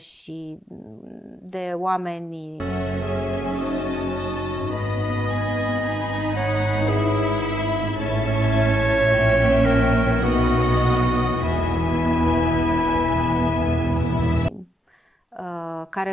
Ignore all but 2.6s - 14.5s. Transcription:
Already playing: double bass section F#1, harp F#2 A3 C#4 F#4, cello section F#2, viola section C#4, clarinet A4, violin section E5 F#5
3.03 clarinet G#4, violin section G#5
3.40 harp F#2
3.44 harp A3
3.49 harp D#4
3.53 harp F#4
3.58 clarinet F#4, violin section D#5 A5
4.16 violin section D#5
4.56 harp G#2
4.60 harp B3
4.65 harp D#4
4.69 harp B4, clarinet D#5
4.74 double bass section G#1, cello section G#2, viola section B3, violin section D#5 B5
5.28 violin section G#5
5.81 viola section D#4, violin section G#5 B5
6.35 clarinet C#5, violin section F#5
6.69 harp G#2
6.74 harp B3
6.78 harp E4
6.83 harp B4, violin section B5
6.87 viola section E4, clarinet G#4, violin section E5
7.81 harp A2
7.86 harp C#4
7.90 harp E4
7.95 harp A4
7.99 double bass section A1, cello section A2, viola section C#4, clarinet C#5, violin section E5 A5
8.90 harp A#2
8.95 harp C#4
8.99 harp E4
9.04 harp G4
9.08 double bass section A#1, cello section A#2, viola section C#4, violin section E5 G5
9.65 clarinet A#4
10.03 harp B2
10.07 harp B3
10.12 harp D#4
10.17 harp F#4
10.21 double bass section B1, cello section B2, viola section B3, clarinet F#4, violin section D#5 F#5
11.23 harp E3
11.27 harp B3
11.31 harp E4
11.36 harp G#4
11.41 double bass section E1, cello section E2, timpani E2, viola section B3, clarinet E4, violin section E5 G#5
11.51 timpani E2
11.60 timpani E2
11.76 timpani E2
11.84 timpani E2
11.94 timpani E2
12.02 timpani E2
12.11 timpani E2
12.19 timpani E2
12.26 timpani E2
12.34 timpani E2
12.44 timpani E2
12.51 timpani E2
12.59 timpani E2
12.68 timpani E2
12.78 timpani E2
12.87 timpani E2
12.95 timpani E2
13.05 timpani E2
13.13 timpani E2
13.22 timpani E2
13.31 timpani E2
13.40 timpani E2
13.49 timpani E2
13.57 timpani E2
13.66 timpani E2
13.74 timpani E2
13.84 timpani E2
13.91 timpani E2, violin section E4
13.98 timpani E2, violin section E5
14.09 timpani E2
14.19 timpani E2
14.27 timpani E2
14.36 timpani E2
14.45 timpani E2

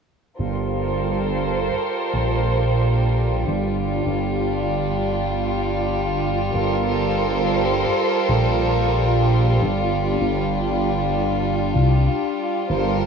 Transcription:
0.38 detuned saw bass G1, violin section G3 F4 A4 A#4 C5
2.14 detuned saw bass A#1
3.46 detuned saw bass G1, violin section D4
4.06 detuned saw bass G1
6.53 detuned saw bass G1, violin section A4 A#4 C5
8.29 detuned saw bass A#1
9.61 detuned saw bass G1, violin section D4
10.21 detuned saw bass G1
11.75 detuned saw bass C2
12.69 detuned saw bass G1, violin section G3 A4 A#4 C5

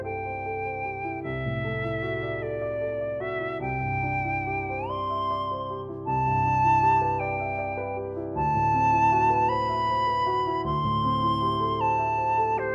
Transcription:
Already playing: grand piano C2 G2 A3 E4 G4 C5
0.04 grand piano A4, flute G5
0.26 grand piano C5
0.46 grand piano A4
0.65 grand piano C5
0.85 grand piano G4
1.04 grand piano E4
1.23 grand piano C2, flute E5
1.45 grand piano A2
1.64 grand piano A3
1.84 grand piano E4
2.03 grand piano F#4
2.23 grand piano D5
2.42 grand piano A4, flute D5
2.62 grand piano D5
2.81 grand piano A4
3.01 grand piano D5
3.20 grand piano F#4, flute E5
3.40 grand piano E4
3.60 grand piano C2, flute G5
3.81 grand piano G2
4.03 grand piano D4
4.24 grand piano E4
4.47 grand piano G4
4.69 grand piano C5
4.89 grand piano D5, flute C6
5.10 grand piano E5
5.31 grand piano D5
5.51 grand piano C5
5.70 grand piano G4
5.89 grand piano E4
6.06 grand piano C2, flute A5
6.27 grand piano G2
6.45 grand piano D4
6.64 grand piano E4
6.83 grand piano G4
7.01 grand piano B4
7.19 grand piano D5, flute G5
7.40 grand piano E5
7.58 grand piano D5
7.77 grand piano B4
7.96 grand piano G4
8.16 grand piano E4
8.35 grand piano D2, flute A5
8.55 grand piano A2
8.74 grand piano C4
8.93 grand piano E4
9.12 grand piano F#4
9.30 grand piano B4
9.48 grand piano C5, flute B5
9.68 grand piano E5
9.89 grand piano C5
10.07 grand piano B4
10.26 grand piano F#4
10.47 grand piano E4
10.64 grand piano D2, flute C6
10.84 grand piano A2
11.04 grand piano C4
11.23 grand piano E4
11.42 grand piano G4
11.60 grand piano A4
11.80 grand piano C5, flute A5
11.98 grand piano E5
12.18 grand piano C5
12.38 grand piano A4
12.57 grand piano G4, flute C5

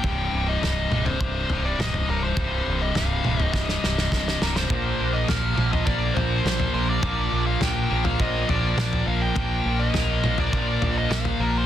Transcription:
Already playing: lead electric guitar G5
0.03 picked electric bass C1, clean electric guitar C2 G2 C3 G3 D#4, kick, floor tom
0.32 picked electric bass C1, clean electric guitar G2 C3 G3 D#4
0.48 clean electric guitar C3 G3 D#4, lead electric guitar D#5
0.61 picked electric bass C1, clean electric guitar C2 G2 C3 G3 D#4, snare, floor tom
0.90 picked electric bass C1, clean electric guitar G2 C3 G3, mid tom
0.94 distorted electric guitar C2, clean electric guitar D#4
1.05 clean electric guitar C3 G3 D#4, lead electric guitar C5, floor tom
1.20 picked electric bass C1, clean electric guitar G2 C3 G3 D#4, lead electric guitar C5, kick
1.35 clean electric guitar C3 G3 D#4
1.49 picked electric bass C1, clean electric guitar G2 C3 G3 D#4, floor tom
1.64 clean electric guitar C3 G3 D#4, lead electric guitar D5
1.78 picked electric bass C1, lead electric guitar D#5, snare, mid tom
1.94 floor tom
2.08 picked electric bass C1, clean electric guitar G2 C3 G3 D#4, lead electric guitar A#4
2.22 clean electric guitar C3 G3 D#4, lead electric guitar C5
2.37 picked electric bass C1, clean electric guitar C2 G2 C3 G3 D#4, kick, floor tom
2.66 picked electric bass C1, clean electric guitar G2 C3 G3 D#4
2.80 clean electric guitar C3 G3 D#4, lead electric guitar D#5
2.95 picked electric bass C1, clean electric guitar C2 G2 C3 G3 D#4, lead electric guitar F5, snare, floor tom
3.24 picked electric bass C1, distorted electric guitar C2, clean electric guitar G2 C3 G3 D#4, mid tom
3.38 clean electric guitar C3 G3 D#4, floor tom
3.42 lead electric guitar D#5
3.53 picked electric bass C1, clean electric guitar C2 G2 C3 G3 D#4, lead electric guitar D#5, kick, snare
3.67 clean electric guitar C3 G3 D#4, snare
3.82 picked electric bass C1, clean electric guitar G2 C3 G3 D#4, snare
3.97 clean electric guitar C3 G3 D#4, snare
4.12 picked electric bass C1, kick, snare
4.28 snare
4.41 picked electric bass C1, clean electric guitar G2 C3 G3 D#4, lead electric guitar A#4, snare
4.55 clean electric guitar C3 G3 D#4, lead electric guitar C5, snare
4.69 picked electric bass A#1, clean electric guitar A#2 F3 A#3 D4 F4 A#4, kick, floor tom
4.98 picked electric bass A#1, clean electric guitar A#3 D4 F4 A#4
5.12 clean electric guitar A#3 D4 F4 A#4, lead electric guitar D#5
5.28 picked electric bass A#1, clean electric guitar A#2 F3 A#3 D4 F4 A#4, lead electric guitar F5, snare, floor tom
5.56 picked electric bass A#1, distorted electric guitar A#2 F3, clean electric guitar A#3 D4 F4 A#4, mid tom
5.71 clean electric guitar A#3 D4 F4 A#4, lead electric guitar D#5, floor tom
5.85 picked electric bass A#1, clean electric guitar A#2 F3 A#3 D4 F4 A#4, lead electric guitar D5, kick
5.99 clean electric guitar A#3 D4 F4 A#4
6.14 picked electric bass A#1, clean electric guitar A#3 D4 F4 A#4, lead electric guitar C5, floor tom
6.29 clean electric guitar A#3 D4 F4 A#4
6.44 picked electric bass A#1, snare, mid tom
6.60 floor tom
6.73 picked electric bass A#1, clean electric guitar A#3 D4 F4 A#4, lead electric guitar C5
6.88 clean electric guitar A#3 D4 F4 A#4, lead electric guitar D5
7.02 picked electric bass A#1, clean electric guitar A#2 F3 A#3 D4 F4 A#4, kick, floor tom
7.31 picked electric bass A#1, clean electric guitar A#3 D4 F4 A#4
7.46 clean electric guitar A#3 D4 F4 A#4, lead electric guitar F5
7.60 picked electric bass A#1, clean electric guitar A#2 F3 A#3 D4 F4 A#4, lead electric guitar G5, snare, floor tom
7.90 picked electric bass A#1, distorted electric guitar F3, clean electric guitar A#3 D4 F4 A#4
7.94 distorted electric guitar A#2
8.04 clean electric guitar A#3 D4 F4 A#4, lead electric guitar F5, floor tom
8.19 picked electric bass A#1, clean electric guitar A#2 F3 A#3 D4 F4 A#4, lead electric guitar D#5, kick
8.34 clean electric guitar A#3 D4 F4 A#4
8.49 picked electric bass A#1, clean electric guitar A#3 D4 F4 A#4, lead electric guitar D5, floor tom
8.63 clean electric guitar A#3 D4 F4 A#4
8.77 picked electric bass A#1, snare, mid tom
8.93 floor tom
9.06 picked electric bass A#1, clean electric guitar A#3 D4 F4 A#4, lead electric guitar F5
9.21 clean electric guitar A#3 D4 F4 A#4, lead electric guitar G5
9.35 picked electric bass A#1, clean electric guitar A#2 F3 A#3 D4 F4 A#4, kick, floor tom
9.65 picked electric bass A#1, clean electric guitar A#3 D4 F4 A#4
9.79 clean electric guitar A#3 F4 A#4, lead electric guitar D#5
9.94 picked electric bass A#1, clean electric guitar A#2 F3 A#3 F4 A#4, snare, floor tom
10.23 picked electric bass A#1, distorted electric guitar F3, clean electric guitar A#3 D4 F4 A#4, mid tom
10.28 distorted electric guitar A#2
10.38 clean electric guitar A#3 D4 F4 A#4, lead electric guitar D5, floor tom
10.52 picked electric bass A#1, clean electric guitar A#2 F3 A#3 D4 F4 A#4, lead electric guitar D5, kick
10.68 clean electric guitar A#3 D4 F4 A#4
10.82 picked electric bass A#1, clean electric guitar A#3 D4 F4 A#4, floor tom
10.97 clean electric guitar A#3 D4 F4 A#4, lead electric guitar D#5
11.11 lead electric guitar F5, snare, mid tom
11.25 floor tom
11.40 picked electric bass A#1, clean electric guitar A#3 D4 F4 A#4, lead electric guitar A#4
11.55 clean electric guitar A#3 D4 F4 A#4, lead electric guitar C5

